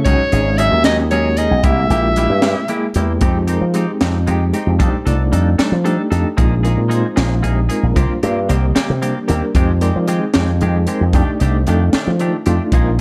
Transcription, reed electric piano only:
0.05 G#3 C#4 D#4 F#4
0.32 G#3 C#4 D#4 G#4
0.59 G#3 C#4 D#4 F#4
1.11 G#3 C#4 D#4 F#4
1.39 G#3 C#4 D#4 G#4
1.63 G#3 A#3 E4 G4
1.90 G#3 A#3 E4 G4
2.16 G#3 A#3 E4 G4
2.70 G#3 A#3 E4 G#4
2.96 G#3 A#3 E4 G4
3.21 G#3 C4 D#4 G4
3.48 G#3 C4 D#4 G#4 A#4
3.74 G#3 C4 D#4 G4
4.27 G#3 C4 D#4 G4
4.53 G#3 C4 D#4 G4
4.80 A3 D4 D#4 G4 C5
5.06 A3 D4 D#4 F4 D5
5.32 A3 D4 D#4 A4
5.85 A3 D4 D#4 G4
6.11 A3 D4 D#4 G4 A4
6.39 G#3 C4 D#4 F4 G#4
6.65 G#3 C4 D#4 F4 A#4
6.90 G#3 C4 D#4 F4
6.94 C5
7.43 G#3 C4 D#4 G4
7.69 G#3 C4 D#4 F4 A#4
7.96 G3 A#3 D4 F4 C5
8.22 G3 A#3 D4 F4 D5
8.49 D3 G3 A#3 G4 D#5
9.02 G3 A#3 D4 G4
9.27 G3 A#3 D4 G4 A#4
9.54 G#3 C4 D#4 G4 C5
9.81 G#3 C4 D#4 A#4 D5
10.08 G#3 C4 D#4 G#4 D#5
10.61 G#3 C4 D#4 G#4
10.87 G#3 C4 D#4 A#4 C5
11.13 A3 D4 D#4 G4 D5
11.40 A3 D4 D#4 G4 D#5
11.67 A3 D4 D#4 A4 F5
12.19 A3 D4 D#4 F4
12.46 A3 D4 D#4 F4
12.73 G#3 C4 D#4 F4 A#4

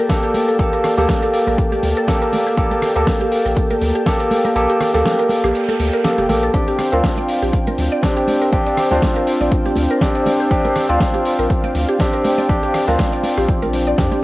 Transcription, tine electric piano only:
0.09 A#3 G4 A4
0.59 A#3 G4 A4
0.97 A#3 G4 A4
2.08 A#3 G4 A4
2.57 A#3 G4 A4
2.96 A#3 G4 A4
4.06 A#3 G4 A4
4.56 A#3 G4 A4
4.94 A#3 G4 A4
6.04 A#3 G4 A4
6.29 A#3 G4 A4
6.54 C4 D4 G4
6.92 C4 D4 F4
8.03 C4 D4 G4
8.52 C4 D4 G4
8.91 C4 D4 F4
10.01 C4 D4 G4
10.51 C4 D4 G4
10.89 C4 D4 F4
11.99 C4 D4 G4
12.49 C4 D4 G4
12.87 C4 D4 F4
13.98 C4 D4 G4

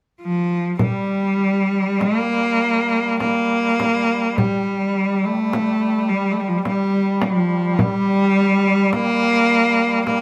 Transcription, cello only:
0.21 F3
0.81 G3
2.01 A#3
3.20 A#3
4.39 G3
5.25 A3
6.10 G3
6.32 A3
6.40 G3
6.48 F3
6.58 G3
6.66 G3
7.22 F3
7.79 G3
8.94 A#3
10.06 A#3

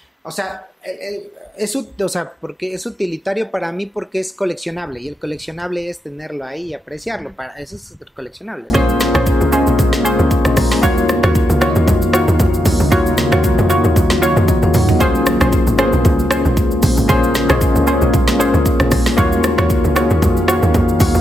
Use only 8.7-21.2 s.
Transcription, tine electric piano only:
Already playing: A#3 C#4 F4 G#4 C5
8.73 A#3 C#4 F4 G#4 C5
9.13 A#3 C#4 F4 G#4 C5
9.51 A#3 C4 F4 G#4 D#5
9.58 C#4
10.03 A#3 C#4 F4 G#4 C5
10.31 F5 C#6
10.46 D#5 C6
10.57 C#5 A#5
10.72 C5 G#5
10.82 A#3 D#4 F4 F#4 C#5
11.60 A#3 D#4 F4 F#4 C#5
11.70 D#5
12.90 A#3 D#4 F4 F#4 C#5
13.31 A#3 D#4 F4 F#4 C#5
13.69 A#3 D#4 F4 F#4 C#5
14.21 A#3 D#4 F4 F#4 C#5
14.49 F#4 D#5
14.63 G#4 F5
14.75 A#4 F#5
14.89 F#4 D#5
14.99 A#3 C#4 F4 G#4 C5
15.78 A#3 C#4 F4 G#4 B4
15.87 C5
17.08 A#3 C#4 F4 G#4 C5
17.48 A#3 C#4 F4 G#4 D#5
17.86 A#3 C#4 F4 G#4 C#5
18.38 A#3 C#4 F4 G#4 C#5
19.17 A#3 D#4 F4 F#4 C#5
19.95 A#3 D#4 F4 F#4 G#4

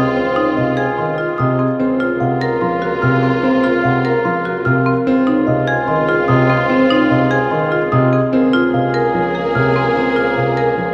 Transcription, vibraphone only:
Already playing: G#4
0.17 C5
0.37 C#5
0.57 F5
0.78 G#5
0.98 D#5
1.19 G#4
1.40 D#5
1.60 G#4
1.80 C5
2.01 C#5
2.20 F#5
2.41 A#5
2.61 F5
2.82 A#4
3.02 F5
3.23 A#4
3.43 C5
3.63 C#5
3.84 F#5
4.04 A#5
4.25 F5
4.45 A#4
4.66 F5
4.86 A#4
5.07 C5
5.27 C#5
5.47 F5
5.67 G#5
5.88 D#5
6.08 G#4
6.28 D#5
6.48 G#4
6.69 C5
6.89 C#5
7.10 F5
7.31 G#5
7.51 D#5
7.71 G#4
7.92 D#5
8.13 G#4
8.33 A#4
8.54 C5
8.74 F5
8.94 G#5
9.16 C#5
9.36 G#4
9.55 C#5
9.75 G#4
9.96 A#4
10.17 C5
10.38 F5
10.58 G#5
10.78 C#5

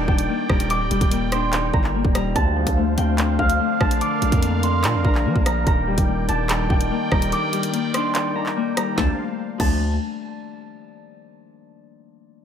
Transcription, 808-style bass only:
0.08 D#1
0.50 D#1
0.80 D1
0.91 D#1
1.01 D#1
1.74 G1
2.05 D#1
2.36 D2
2.67 D2
2.98 D2
3.39 D2
3.81 A#1
4.22 A#1
4.32 F2
4.84 A#2
4.94 F2
5.05 A#1
5.25 F3
5.36 A#1
5.67 D#1
5.98 D#1
6.29 D#1
6.70 D#1
7.12 D#1
8.98 D2
9.60 D2

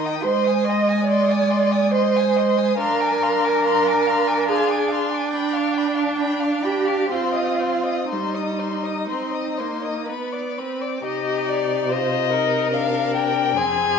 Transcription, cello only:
Already playing: D#4
0.24 C5
0.64 D#5
1.05 D5
1.91 C5
2.78 A#4
4.49 G#4
5.33 D4
6.65 G4
7.12 F4
8.10 D#4
11.03 C3
13.55 F2

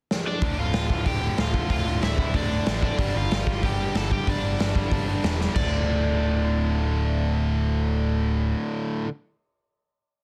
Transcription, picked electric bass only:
0.42 D1
0.58 D1
0.74 D1
0.90 D1
1.06 D1
1.38 D1
1.70 D1
1.88 D1
2.03 D1
2.18 D1
2.34 D1
2.67 A1
2.98 G1
3.15 G1
3.31 G1
3.47 G1
3.63 G1
3.95 G1
4.27 G1
4.44 G1
4.60 G1
4.76 G1
4.92 G1
5.24 E1
5.56 D1

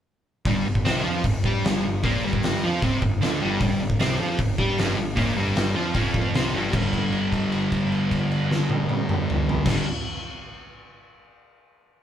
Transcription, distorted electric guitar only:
0.46 G2 G3
0.66 G2
0.85 C3 C4
1.04 F3 F4
1.23 G2
1.45 G3 G4
1.65 G2 G3
1.84 G2
2.03 A#2 A#3
2.24 G2 G3
2.63 F3 F4
2.83 C3 C4
3.02 G2
3.22 D3 D4
3.41 G2 G3
3.62 G2 G3
3.81 G2
4.00 C3 C4
4.20 F3 F4
4.40 G2
4.58 G3 G4
4.79 G2 G3
4.98 G2
5.16 A#2 A#3
5.35 G2 G3
5.75 F3 F4
5.94 F2 F3
6.35 C3 C4
6.54 G2 G3
6.73 G2 D3 G3
9.65 G2 D3
9.70 G3

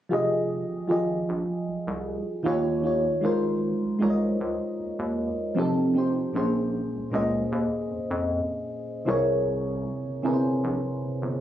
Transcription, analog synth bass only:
0.12 F1
0.71 G#1
0.90 G#1
1.29 A#1
1.68 C2
1.87 C2
2.46 D#2
3.24 G#1
3.82 C2
4.02 C2
4.41 C#2
4.80 D#2
4.99 D#2
5.57 F1
6.35 A#1
6.94 C#2
7.13 C#2
7.52 D#2
7.91 F2
8.11 F2
9.08 C2
10.05 G1
10.25 G1
10.64 A#1
11.03 G1
11.22 G1

